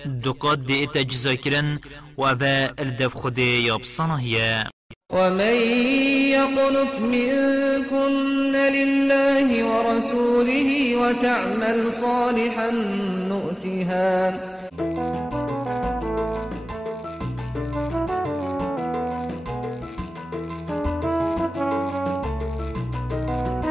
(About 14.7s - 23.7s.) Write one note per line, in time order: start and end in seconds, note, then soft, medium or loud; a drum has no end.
14.70 15.24 E2 medium
14.78 15.07 E3 medium
14.78 15.07 E4 medium
14.78 15.08 E5 medium
14.78 cowbell loud
14.78 high conga soft
14.78 low agogo medium
14.78 long guiro medium
14.96 15.28 B3 medium
14.96 high conga soft
14.96 low agogo loud
15.13 15.27 G#3 medium
15.13 15.28 G#4 medium
15.13 15.28 G#5 medium
15.13 cowbell medium
15.13 high conga medium
15.13 short guiro medium
15.30 15.79 B1 medium
15.30 15.59 B3 medium
15.30 15.51 D4 loud
15.30 15.59 B4 medium
15.30 15.59 B5 medium
15.30 high conga soft
15.30 low agogo medium
15.30 short guiro medium
15.48 15.65 C#4 loud
15.48 cowbell loud
15.48 high conga soft
15.48 low conga medium
15.48 low agogo loud
15.48 long guiro medium
15.65 15.80 G#3 medium
15.65 15.98 B3 loud
15.65 15.80 G#4 medium
15.65 15.80 G#5 medium
15.65 high conga soft
15.82 16.64 A1 medium
15.82 15.97 B3 medium
15.82 15.97 B4 medium
15.82 15.97 B5 medium
15.82 cowbell medium
15.82 high conga medium
15.82 low timbale medium
15.82 low agogo medium
15.82 short guiro medium
16.00 16.29 E3 medium
16.00 16.49 A3 loud
16.00 16.29 E4 medium
16.00 16.29 E5 medium
16.00 short guiro medium
16.17 cowbell loud
16.17 high conga soft
16.17 low agogo loud
16.17 long guiro medium
16.35 16.63 B3 medium
16.35 16.64 B4 medium
16.35 16.64 B5 medium
16.35 high conga soft
16.35 low agogo medium
16.51 cowbell medium
16.51 high conga loud
16.51 short guiro medium
16.69 17.18 E2 medium
16.69 16.98 A3 medium
16.69 17.02 A3 medium
16.69 16.98 A4 medium
16.69 16.98 A5 medium
16.69 cowbell medium
16.69 high conga soft
16.69 low agogo loud
16.69 short guiro medium
16.86 cowbell loud
16.86 high conga soft
16.86 low agogo medium
16.86 long guiro medium
17.04 17.32 E4 medium
17.04 17.32 E5 medium
17.04 17.33 E6 medium
17.04 high conga soft
17.21 18.02 B1 medium
17.21 cowbell medium
17.21 high conga medium
17.21 low timbale medium
17.21 low agogo loud
17.21 short guiro medium
17.37 17.52 A3 medium
17.37 17.53 A4 medium
17.37 17.53 A5 medium
17.37 cowbell medium
17.37 high conga soft
17.37 low agogo medium
17.37 short guiro medium
17.55 17.84 D3 medium
17.55 17.84 D4 medium
17.55 17.85 D5 medium
17.55 cowbell loud
17.55 high conga soft
17.55 low agogo medium
17.55 long guiro medium
17.73 17.90 D4 loud
17.73 high conga soft
17.73 low agogo loud
17.90 18.05 F#3 medium
17.90 18.07 E4 loud
17.90 18.05 F#4 medium
17.90 18.05 F#5 medium
17.90 cowbell medium
17.90 high conga medium
17.90 short guiro medium
18.07 18.56 F#2 medium
18.07 18.36 A3 medium
18.07 18.27 F#4 loud
18.07 18.36 A4 medium
18.07 18.37 A5 medium
18.07 high conga soft
18.07 low agogo medium
18.07 short guiro medium
18.25 18.43 D4 loud
18.25 cowbell loud
18.25 high conga soft
18.25 low conga medium
18.25 low agogo loud
18.25 long guiro medium
18.42 18.57 F#3 medium
18.42 18.79 C#4 loud
18.42 18.57 F#4 medium
18.42 18.57 F#5 medium
18.42 high conga soft
18.59 19.41 E2 medium
18.59 18.74 A3 medium
18.59 18.74 A4 medium
18.59 18.74 A5 medium
18.59 cowbell medium
18.59 high conga medium
18.59 low agogo medium
18.59 short guiro medium
18.77 19.06 E3 loud
18.77 19.29 B3 loud
18.77 19.06 E4 loud
18.77 19.06 E5 medium
18.77 short guiro medium
18.94 cowbell loud
18.94 high conga soft
18.94 low agogo loud
18.94 long guiro medium
19.11 19.40 B3 medium
19.11 19.40 B4 medium
19.11 19.41 B5 medium
19.11 high conga soft
19.11 low agogo medium
19.29 cowbell medium
19.29 high conga loud
19.29 short guiro medium
19.46 19.78 B1 medium
19.46 19.75 G#3 medium
19.46 19.79 B3 medium
19.46 19.76 G#4 medium
19.46 19.76 G#5 medium
19.46 cowbell medium
19.46 high conga soft
19.46 low agogo loud
19.46 short guiro medium
19.63 cowbell loud
19.63 high conga soft
19.63 low agogo medium
19.63 long guiro medium
19.81 19.97 D2 medium
19.81 20.10 E4 medium
19.81 20.10 E5 medium
19.81 20.10 E6 medium
19.81 high conga soft
19.98 20.79 E2 medium
19.98 cowbell medium
19.98 high conga medium
19.98 low agogo loud
19.98 short guiro medium
20.15 20.30 B3 medium
20.15 20.30 B4 medium
20.15 20.31 B5 medium
20.15 cowbell medium
20.15 high conga soft
20.15 low agogo medium
20.15 short guiro medium
20.32 20.62 E3 medium
20.32 20.62 E4 medium
20.32 20.62 E5 medium
20.32 cowbell loud
20.32 high conga soft
20.32 low agogo medium
20.32 long guiro medium
20.32 maracas medium
20.50 high conga soft
20.50 low agogo loud
20.50 maracas soft
20.67 20.82 G#3 medium
20.67 21.01 D4 loud
20.67 20.82 G#4 medium
20.67 20.83 G#5 medium
20.67 cowbell medium
20.67 high conga medium
20.67 short guiro medium
20.67 maracas medium
20.84 21.33 E2 medium
20.84 21.13 B3 medium
20.84 21.14 B4 medium
20.84 21.14 B5 medium
20.84 high conga soft
20.84 low agogo loud
20.84 short guiro medium
20.84 maracas soft
21.02 21.35 E4 loud
21.02 cowbell loud
21.02 high conga soft
21.02 low conga medium
21.02 low agogo loud
21.02 long guiro medium
21.02 maracas medium
21.19 21.34 G#3 medium
21.19 21.34 G#4 medium
21.19 21.34 G#5 medium
21.19 high conga soft
21.19 low conga medium
21.19 maracas soft
21.36 22.18 F#2 medium
21.36 21.51 B3 medium
21.36 21.46 E4 loud
21.36 21.52 B4 medium
21.36 21.52 B5 medium
21.36 cowbell medium
21.36 high conga medium
21.36 low timbale medium
21.36 low agogo medium
21.36 short guiro medium
21.36 maracas medium
21.53 21.83 E3 medium
21.53 21.88 C#4 loud
21.53 21.83 E4 medium
21.53 21.83 E5 medium
21.53 short guiro medium
21.53 maracas soft
21.71 cowbell loud
21.71 high conga soft
21.71 low agogo loud
21.71 long guiro medium
21.71 maracas medium
21.88 22.18 C#4 medium
21.88 22.27 C#4 loud
21.88 22.18 C#5 medium
21.88 22.18 C#6 medium
21.88 high conga soft
21.88 low agogo medium
21.88 maracas soft
22.05 cowbell medium
22.05 high conga loud
22.05 short guiro medium
22.05 maracas medium
22.22 22.71 C#2 medium
22.22 22.52 A3 medium
22.22 22.77 A3 medium
22.22 22.52 A4 medium
22.22 22.52 A5 medium
22.22 cowbell medium
22.22 high conga soft
22.22 low agogo loud
22.22 short guiro medium
22.22 maracas soft
22.40 cowbell loud
22.40 high conga soft
22.40 low agogo medium
22.40 long guiro medium
22.40 maracas medium
22.58 22.87 E4 medium
22.58 22.87 E5 medium
22.58 22.87 E6 medium
22.58 high conga soft
22.58 maracas soft
22.75 23.56 B1 loud
22.75 cowbell medium
22.75 high conga medium
22.75 low agogo loud
22.75 short guiro medium
22.75 maracas medium
22.92 23.08 B3 medium
22.92 23.08 B4 medium
22.92 23.08 B5 medium
22.92 cowbell medium
22.92 high conga soft
22.92 low agogo medium
22.92 short guiro medium
22.92 maracas soft
23.10 23.39 D#3 medium
23.10 23.40 D#4 medium
23.10 23.40 D#5 medium
23.10 cowbell loud
23.10 high conga soft
23.10 low agogo medium
23.10 long guiro medium
23.10 maracas medium
23.27 23.60 B3 loud
23.27 high conga soft
23.27 low agogo loud
23.27 maracas soft
23.45 23.59 F#3 medium
23.45 23.60 F#4 medium
23.45 23.60 F#5 medium
23.45 cowbell medium
23.45 high conga medium
23.45 short guiro medium
23.45 maracas medium
23.61 23.70 F#2 medium
23.61 23.70 B3 medium
23.61 23.70 D#4 loud
23.61 23.70 B4 medium
23.61 23.70 B5 medium
23.61 high conga soft
23.61 low agogo medium
23.61 short guiro medium
23.61 maracas soft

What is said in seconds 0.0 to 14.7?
دقات دیتا جزا کرن و اوه الدف خود یابسانه هیه ومن يقنت منكن لله ورسوله وتعمل صالحا نؤتها